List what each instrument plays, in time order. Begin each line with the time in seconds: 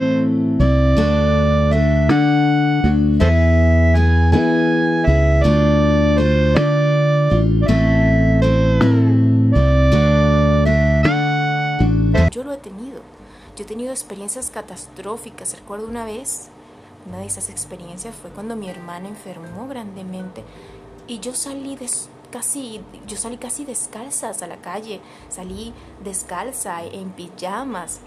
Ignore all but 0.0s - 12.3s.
Already playing: fingered electric bass A2, steel-string acoustic guitar A2 E3 A3 C4 E4 A4, harmonica C5
0.59 fingered electric bass C2, steel-string acoustic guitar A3 C4 E4 A4, harmonica D5
0.97 fingered electric bass D2, steel-string acoustic guitar D3 A3 D4 F#4 A4
1.71 steel-string acoustic guitar A3 D4 F#4 A4, harmonica E5
2.09 fingered electric bass D3, steel-string acoustic guitar D3 A3 D4 F#4 A4, harmonica F#5
2.84 fingered electric bass D2, steel-string acoustic guitar D4 F#4 A4
3.20 fingered electric bass E2, steel-string acoustic guitar E3 B3 E4 G#4 B4, harmonica A4 C5 E5
3.95 steel-string acoustic guitar B3 E4 G#4 B4, harmonica G#5
4.32 fingered electric bass E3, steel-string acoustic guitar E3 B3 E4 G#4 B4, harmonica G#5
5.06 fingered electric bass C#2, steel-string acoustic guitar E4 G#4 B4, harmonica E5
5.43 fingered electric bass D2, steel-string acoustic guitar D3 A3 D4 F4 A4, harmonica D5
6.18 steel-string acoustic guitar A3 D4 F4 A4, harmonica C5
6.56 fingered electric bass D3, steel-string acoustic guitar D3 A3 D4 F4 A4, harmonica D5
7.30 fingered electric bass A1, steel-string acoustic guitar D4 F4 A4
7.62 harmonica D5
7.68 fingered electric bass A1, steel-string acoustic guitar A2 E3 A3 C4 E4 A4, harmonica E5
8.42 steel-string acoustic guitar A3 C4 E4 A4, harmonica C5
8.81 fingered electric bass A2, steel-string acoustic guitar A2 E3 A3 C4 E4 A4
9.53 fingered electric bass C2, steel-string acoustic guitar A3 C4 E4 A4, harmonica D5
9.92 fingered electric bass D2, steel-string acoustic guitar D3 A3 D4 F#4 A4
10.65 steel-string acoustic guitar A3 D4 F#4 A4, harmonica E5
11.03 fingered electric bass D3, steel-string acoustic guitar D3 A3 D4 F#4 A4, harmonica F#5
11.79 fingered electric bass A1, steel-string acoustic guitar D4 F#4 A4
12.15 fingered electric bass E2, steel-string acoustic guitar E3 B3 E4 G#4 B4, harmonica A4 C5 E5